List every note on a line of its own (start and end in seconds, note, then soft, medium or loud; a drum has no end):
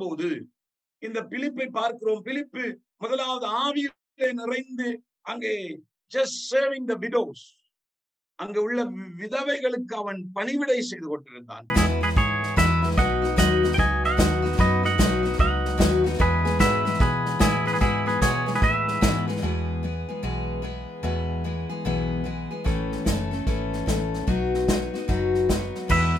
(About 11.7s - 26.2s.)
11.74 12.01 E2 medium
11.74 12.15 E2 medium
11.74 12.01 B2 medium
11.74 12.01 E3 medium
11.74 12.01 G#3 medium
11.74 12.00 B3 medium
11.74 11.99 E4 medium
11.74 11.84 E4 medium
11.74 11.84 G#4 medium
11.74 kick medium
11.74 snare loud
11.74 hi-hat pedal medium
12.01 12.14 E3 soft
12.01 12.15 G#3 soft
12.01 12.16 B3 soft
12.01 12.16 E4 medium
12.01 12.08 G#4 medium
12.01 12.09 B4 medium
12.01 snare soft
12.09 snare soft
12.15 12.56 G#2 medium
12.15 12.56 E3 medium
12.15 12.56 G#3 medium
12.15 12.57 B3 medium
12.15 12.57 E4 medium
12.15 12.54 G#4 medium
12.15 12.55 C#5 medium
12.15 kick loud
12.15 snare soft
12.43 snare soft
12.56 12.82 E2 medium
12.56 12.96 E2 medium
12.56 12.82 B2 medium
12.56 12.83 E3 medium
12.56 12.83 G#3 medium
12.56 12.82 B3 medium
12.56 12.81 E4 medium
12.56 12.88 B4 medium
12.56 12.88 E5 loud
12.56 kick medium
12.56 snare loud
12.56 hi-hat pedal medium
12.82 12.97 E3 soft
12.82 12.97 G#3 soft
12.82 12.97 B3 soft
12.82 12.97 E4 medium
12.82 snare soft
12.91 snare soft
12.97 13.36 B1 medium
12.97 13.23 B2 medium
12.97 13.23 F#3 medium
12.97 13.23 B3 medium
12.97 13.22 D#4 medium
12.97 13.21 F#4 medium
12.97 13.35 D#5 medium
12.97 13.38 F#5 loud
12.97 kick loud
12.97 snare soft
13.22 13.36 B3 soft
13.22 13.36 D#4 soft
13.22 13.36 F#4 medium
13.22 snare soft
13.36 13.77 D#2 medium
13.36 13.63 B2 medium
13.36 13.63 F#3 medium
13.36 13.63 B3 medium
13.36 13.63 D#4 medium
13.36 13.62 F#4 medium
13.36 13.72 D#5 medium
13.36 13.74 F#5 loud
13.36 kick medium
13.36 snare loud
13.36 hi-hat pedal medium
13.63 13.76 B3 soft
13.63 13.77 D#4 soft
13.63 13.77 F#4 medium
13.63 snare soft
13.72 13.78 G5 medium
13.72 snare soft
13.76 14.17 C#2 medium
13.76 14.16 F#3 medium
13.76 14.18 B3 medium
13.76 14.17 D#4 medium
13.76 14.18 F#4 medium
13.76 14.02 D#5 medium
13.76 14.05 G#5 loud
13.76 kick loud
13.76 snare soft
14.04 14.55 D#5 medium
14.04 14.61 F#5 medium
14.04 snare soft
14.17 14.57 D#2 medium
14.17 14.43 B2 medium
14.17 14.44 F#3 medium
14.17 14.43 B3 medium
14.17 14.42 D#4 medium
14.17 14.41 F#4 medium
14.17 kick medium
14.17 snare loud
14.17 hi-hat pedal medium
14.42 14.57 B3 soft
14.42 14.58 D#4 soft
14.42 14.58 F#4 medium
14.42 snare soft
14.52 snare soft
14.58 14.98 F#2 medium
14.58 14.84 B2 medium
14.58 14.84 F#3 medium
14.58 14.84 B3 medium
14.58 14.83 D#4 medium
14.58 14.82 F#4 medium
14.58 14.83 B4 medium
14.58 14.84 D#5 medium
14.58 kick loud
14.58 snare soft
14.83 14.98 B3 soft
14.83 14.98 D#4 medium
14.83 14.98 F#4 medium
14.83 15.36 D#5 medium
14.83 15.36 F#5 loud
14.83 snare soft
14.98 15.38 B1 medium
14.98 15.24 B2 medium
14.98 15.24 F#3 medium
14.98 15.25 B3 medium
14.98 15.23 D#4 medium
14.98 15.22 F#4 medium
14.98 kick medium
14.98 snare loud
14.98 hi-hat pedal medium
15.23 15.38 B3 soft
15.23 15.39 D#4 medium
15.23 15.38 F#4 medium
15.23 snare soft
15.33 snare soft
15.38 15.78 C#2 medium
15.38 15.77 F#3 medium
15.38 15.78 B3 medium
15.38 15.78 D#4 medium
15.38 15.78 F#4 medium
15.38 16.02 D#5 medium
15.38 16.02 F#5 medium
15.38 kick loud
15.38 snare soft
15.65 snare soft
15.78 16.19 D#2 loud
15.78 16.04 B2 medium
15.78 16.04 F#3 medium
15.78 16.05 B3 medium
15.78 16.05 D#4 medium
15.78 16.03 F#4 medium
15.78 kick medium
15.78 snare loud
15.78 hi-hat pedal medium
16.04 16.19 B3 soft
16.04 16.20 D#4 medium
16.04 16.19 F#4 medium
16.04 snare soft
16.13 snare soft
16.19 16.45 E2 medium
16.19 16.59 E2 loud
16.19 16.45 B2 medium
16.19 16.45 E3 medium
16.19 16.45 G#3 medium
16.19 16.44 B3 medium
16.19 16.44 G#4 medium
16.19 16.58 G#4 medium
16.19 16.58 B4 medium
16.19 kick loud
16.19 snare soft
16.45 16.59 E3 soft
16.45 16.59 G#3 soft
16.45 16.59 B3 medium
16.45 16.60 G#4 medium
16.45 snare soft
16.59 16.85 E2 medium
16.59 16.99 G#2 medium
16.59 16.85 B2 medium
16.59 16.86 E3 medium
16.59 16.85 G#3 medium
16.59 16.85 B3 medium
16.59 16.84 G#4 medium
16.59 16.97 B4 medium
16.59 17.02 E5 loud
16.59 kick medium
16.59 snare loud
16.59 hi-hat pedal medium
16.85 16.98 E3 soft
16.85 16.98 G#3 medium
16.85 16.99 B3 medium
16.85 17.00 G#4 soft
16.85 snare soft
16.93 snare soft
16.99 17.39 B2 medium
16.99 17.40 E3 medium
16.99 17.40 G#3 medium
16.99 17.40 B3 medium
16.99 17.38 G#4 medium
16.99 17.41 G#4 medium
16.99 17.38 B4 medium
16.99 kick loud
16.99 snare soft
17.26 snare soft
17.39 17.66 E2 medium
17.39 17.79 A2 medium
17.39 17.66 B2 medium
17.39 17.66 E3 medium
17.39 17.66 G#3 medium
17.39 17.65 B3 medium
17.39 17.65 E4 medium
17.39 17.66 G#4 medium
17.39 17.64 G#4 loud
17.39 kick medium
17.39 snare loud
17.39 hi-hat pedal medium
17.65 17.80 E3 soft
17.65 17.80 G#3 soft
17.65 17.80 B3 soft
17.65 17.80 G#4 soft
17.65 17.73 G#4 medium
17.65 17.72 B4 medium
17.65 snare soft
17.73 17.77 G#4 medium
17.73 17.77 B4 medium
17.73 snare soft
17.80 18.06 E2 medium
17.80 18.20 G#2 medium
17.80 18.06 B2 medium
17.80 18.07 E3 medium
17.80 18.06 G#3 medium
17.80 18.05 B3 medium
17.80 18.05 E4 medium
17.80 18.05 G#4 medium
17.80 kick loud
17.80 snare soft
18.06 18.21 E3 soft
18.06 18.21 G#3 soft
18.06 18.21 B3 medium
18.06 18.21 G#4 medium
18.06 18.20 G#4 medium
18.06 18.20 B4 medium
18.06 snare soft
18.21 18.47 E2 medium
18.21 18.60 B2 medium
18.21 18.47 B2 medium
18.21 18.48 E3 medium
18.21 18.47 G#3 medium
18.21 18.46 B3 medium
18.21 18.52 G#4 medium
18.21 18.45 G#4 medium
18.21 18.52 C#5 medium
18.21 kick medium
18.21 snare loud
18.21 hi-hat pedal medium
18.46 18.60 E3 soft
18.46 18.61 G#3 soft
18.46 18.61 B3 medium
18.46 18.61 G#4 medium
18.46 snare soft
18.54 18.62 G#4 medium
18.54 18.62 B4 medium
18.54 snare soft
18.61 19.01 A2 medium
18.61 19.01 E3 medium
18.61 19.01 G#3 medium
18.61 19.01 B3 medium
18.61 19.02 G#4 medium
18.61 19.24 B4 medium
18.61 19.24 E5 medium
18.61 kick loud
18.61 snare soft
18.88 snare soft
19.01 19.27 E2 medium
19.01 19.41 G#2 medium
19.01 19.27 B2 medium
19.01 19.28 E3 medium
19.01 19.28 G#3 medium
19.01 19.27 B3 medium
19.01 19.26 G#4 medium
19.01 kick medium
19.01 snare loud
19.01 hi-hat pedal medium
19.28 19.42 E3 soft
19.28 19.42 G#3 medium
19.28 19.43 B3 medium
19.28 19.42 G#4 medium
19.28 snare soft
19.36 snare soft
19.42 19.83 E2 medium
19.42 20.04 E2 medium
19.42 19.83 B2 medium
19.42 19.82 E3 medium
19.42 19.83 G#3 medium
19.42 19.83 B3 medium
19.42 19.83 G#4 medium
19.83 20.09 E3 medium
19.83 20.09 G#3 medium
19.83 20.08 B3 medium
19.83 20.07 G#4 medium
20.09 20.22 E3 soft
20.09 20.23 G#3 soft
20.09 20.23 B3 soft
20.09 20.23 G#4 soft
20.23 20.84 B1 medium
20.23 20.63 E2 medium
20.23 20.63 B2 medium
20.23 20.62 E3 medium
20.23 20.62 G#3 medium
20.23 20.63 B3 medium
20.23 20.63 G#4 medium
20.62 21.03 E3 medium
20.62 21.03 G#3 medium
20.62 21.03 B3 medium
20.62 21.03 G#4 medium
21.03 21.44 E2 medium
21.03 21.65 E2 medium
21.03 21.44 B2 medium
21.03 21.44 E3 medium
21.03 21.43 G#3 medium
21.03 21.44 B3 medium
21.03 21.45 G#4 medium
21.44 21.70 E3 medium
21.44 21.70 G#3 medium
21.44 21.69 B3 medium
21.44 21.68 G#4 medium
21.69 21.84 E3 soft
21.69 21.85 G#3 soft
21.69 21.85 B3 medium
21.69 21.84 G#4 medium
21.85 22.46 B1 medium
21.85 22.25 E2 medium
21.85 22.25 B2 medium
21.85 22.23 E3 medium
21.85 22.24 G#3 medium
21.85 22.25 B3 medium
21.85 22.25 G#4 medium
22.24 22.50 E3 medium
22.24 22.51 G#3 medium
22.24 22.50 B3 medium
22.24 22.49 G#4 medium
22.51 22.63 E3 soft
22.51 22.65 G#3 soft
22.51 22.65 B3 soft
22.51 22.65 G#4 soft
22.64 22.96 A1 medium
22.64 23.06 A2 medium
22.64 23.04 E3 medium
22.64 23.05 A3 medium
22.64 23.05 C#4 medium
22.64 23.06 A4 medium
22.64 kick loud
22.64 snare soft
22.92 snare soft
23.05 23.41 F#1 medium
23.05 23.31 E3 medium
23.05 23.32 A3 medium
23.05 23.31 C#4 medium
23.05 23.30 A4 medium
23.05 kick medium
23.05 snare loud
23.05 hi-hat pedal medium
23.31 23.46 A3 soft
23.31 23.46 C#4 soft
23.31 23.46 A4 soft
23.31 snare soft
23.47 23.81 G#1 medium
23.47 23.85 E3 medium
23.47 23.86 A3 medium
23.47 23.87 C#4 medium
23.47 23.87 A4 medium
23.47 kick medium
23.47 snare soft
23.73 snare soft
23.86 24.22 A1 medium
23.86 24.27 E3 medium
23.86 24.27 A3 medium
23.86 24.28 C#4 medium
23.86 24.28 A4 medium
23.86 kick medium
23.86 snare loud
23.86 hi-hat pedal medium
24.14 snare soft
24.27 24.89 B1 medium
24.27 24.68 B2 medium
24.27 24.67 F#3 medium
24.27 24.68 B3 medium
24.27 24.68 D#4 medium
24.27 24.69 F#4 medium
24.27 kick loud
24.27 snare soft
24.54 snare soft
24.68 24.94 F#3 medium
24.68 24.95 B3 medium
24.68 24.94 D#4 medium
24.68 24.92 F#4 medium
24.68 kick medium
24.68 snare loud
24.68 hi-hat pedal medium
24.94 25.08 B3 soft
24.94 25.08 D#4 soft
24.94 25.08 F#4 soft
24.94 snare soft
25.08 25.70 F#1 medium
25.08 25.49 B2 medium
25.08 25.48 F#3 medium
25.08 25.48 B3 medium
25.08 25.49 D#4 medium
25.08 25.49 F#4 medium
25.08 kick medium
25.08 snare soft
25.35 snare soft
25.49 25.89 F#3 medium
25.49 25.89 B3 medium
25.49 25.89 D#4 medium
25.49 25.90 F#4 medium
25.49 kick medium
25.49 snare loud
25.49 hi-hat pedal medium
25.75 snare soft
25.88 26.20 E2 medium
25.88 26.20 B2 medium
25.88 26.20 E3 medium
25.88 26.20 G#3 medium
25.88 26.20 B3 medium
25.88 26.20 E4 medium
25.88 26.20 B4 medium
25.88 26.20 E5 loud
25.88 kick loud
25.88 snare soft
25.88 crash medium
26.16 snare soft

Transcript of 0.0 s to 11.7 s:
போது இந்த பிலிப்பை பார்க்கிறோம். பிலிப்பு முதலாவது ஆவியிலே நிறைந்து அங்கே ஜஸ்ட் சேவிங் த விடோஸ் அங்கு உள்ள விதவைகளுக்கு அவன் பணிவிடை செய்து கொண்டிருந்தான்.